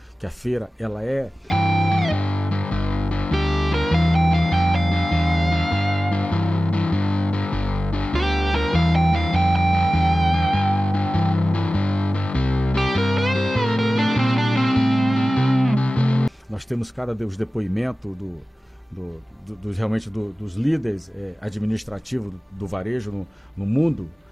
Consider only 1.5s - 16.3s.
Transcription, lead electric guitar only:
1.52 G5
3.33 G4
3.74 A#4
3.94 F5
4.15 G5
4.34 F5
4.54 G5
4.75 F5
8.15 G4
8.56 A#4
8.75 F5
8.96 G5
9.16 F5
9.36 G5
9.56 G5
12.77 G4
12.98 A#4
13.18 C5
13.64 A#4
13.79 A#4
13.98 D4
14.19 C4
14.38 D4
14.57 C4

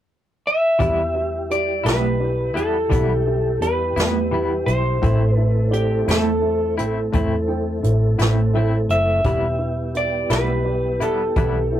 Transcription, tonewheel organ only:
0.80 G3 E4 G4
5.02 A3 C4 E4 A4
9.25 G3 B3 G4

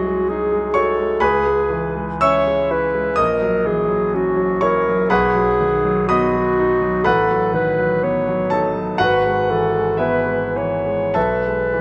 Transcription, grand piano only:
Already playing: C2 F#3 G#3 D#5 C6 D#6
0.07 G#3
0.30 D#4
0.52 G#3
0.74 F#4 C#5 C#6
0.99 G#3
1.20 C#2 B4 G#5 B5
1.46 G#3
1.70 E3
1.96 G#3
2.21 C#4 E5 C#6 E6
2.47 G#3
2.71 E4
2.94 G#3
3.16 A#1 D#5 D#6
3.42 F#3
3.65 E3
3.88 F#3
4.14 C#4
4.36 F#3
4.61 E4 C#5 C#6
4.88 F#3
5.10 B1 B4 F#5 B5
5.35 F#3
5.60 D#3
5.85 F#3
6.09 B3 D#5 B5 D#6
6.34 F#3
6.59 D#4
6.82 F#3
7.04 A1 B4 F#5 B5
7.30 F#3
7.54 D#3
7.79 F#3
8.03 B3
8.28 F#3
8.50 D#4 A4 A5
8.76 F#3
8.98 G#1 F#4 B4 F#5
9.26 G#3
9.49 E3
9.73 G#3
9.97 B3 E4 B4 E5
10.26 G#3
10.56 E3
10.86 G#3
11.14 B1 A4 E5 A5
11.46 G#3
11.74 E3

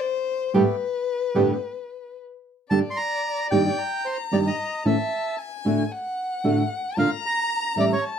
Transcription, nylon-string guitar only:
0.54 G2 A2 D3 G3 B3 G4
1.35 G2 A2 D3 G3 B3 G4
2.71 G2 D3 G3 A#3 D4 G4
3.51 G2 D#3 G3 A#3 D#4 G4
4.32 G2 D#3 G3 A#3 D#4 G4
4.85 A2 E3 A3 C#4 E4
5.65 A2 D3 A3 D4 F#4
6.44 A2 D3 A3 D4 F#4
6.97 A#2 D3 A#3 D4 F4
7.76 A2 E3 G3 C#4 E4

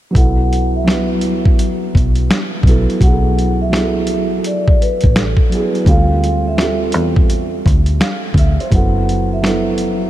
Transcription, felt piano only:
0.11 F#3 B3
0.15 E4 A4
0.84 F#3 B3
0.88 E4 B4
2.63 F#3 B3 E4
2.69 A4
3.00 F#3 B3
3.04 E4 G#4
3.12 A4
3.69 F#3 B3 E4
3.76 G#4
3.82 A4
5.49 F#3 B3
5.54 E4 G#4
5.85 G3 C4
5.89 F4 A4
6.57 G3 C4
6.61 F4 A4
8.01 F5
8.39 E5
8.61 C5
8.70 F#3 B3 E4
8.76 A4
9.42 F#3 B3
9.46 E4 A4

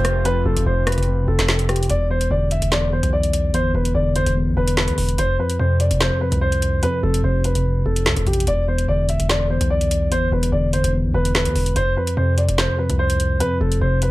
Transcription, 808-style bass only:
Already playing: F1
0.46 F1
0.57 F1
0.66 F1
0.98 F1
1.18 E1
1.28 F1
1.39 F1
1.89 E1
2.31 E1
2.62 E1
3.03 B1
3.54 G1
3.75 E1
3.95 E1
4.16 G1
4.27 E1
4.47 B1
4.57 E1
4.88 E2
4.98 E1
5.18 F1
5.59 F2
5.91 F1
6.32 C2
6.83 F2
7.03 F1
7.24 F1
7.55 F1
7.76 E1
7.86 F1
8.06 C2
8.17 F1
8.27 A1
8.47 E1
8.88 E1
9.20 E1
9.61 B1
10.12 G1
10.32 E1
10.53 E1
10.73 G1
10.84 E1
11.05 B1
11.14 E1
11.46 E2
11.55 E1
11.76 F1
12.17 F2
12.49 F1
12.90 C2
13.40 F2
13.61 F1
13.81 F1

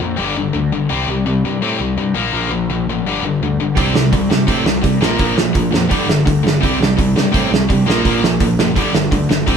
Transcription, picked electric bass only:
0.01 F2
0.19 G1
0.37 G1
0.55 D2
0.72 G1
0.90 C2
1.08 C2
1.26 C2
1.43 G2
1.61 A2
1.80 C2
1.97 G2
2.15 A#1
2.33 A#1
2.50 A#1
2.69 A#1
2.87 A1
3.05 G1
3.23 G1
3.41 D2
3.59 G1
3.77 C2
3.93 C2
4.13 C2
4.29 G2
4.48 A2
4.65 C2
4.84 G2
5.01 A#1
5.19 A#1
5.37 A#1
5.55 A#1
5.73 F2
5.91 G1
6.10 G1
6.27 D2
6.44 G1
6.63 C2
6.80 C2
6.98 C2
7.16 G2
7.34 A2
7.51 C2
7.70 G2
7.88 A#1
8.05 A#1
8.22 A#1
8.40 A#1
8.59 F#1
8.76 G1
8.94 G1
9.12 D2
9.30 G1
9.48 C2

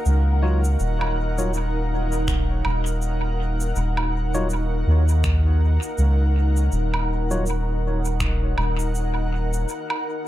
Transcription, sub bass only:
0.06 C#2
0.80 D#1
2.65 D#1
3.76 D#1
4.87 D#2
5.98 C#2
6.72 D#1
8.57 D#1

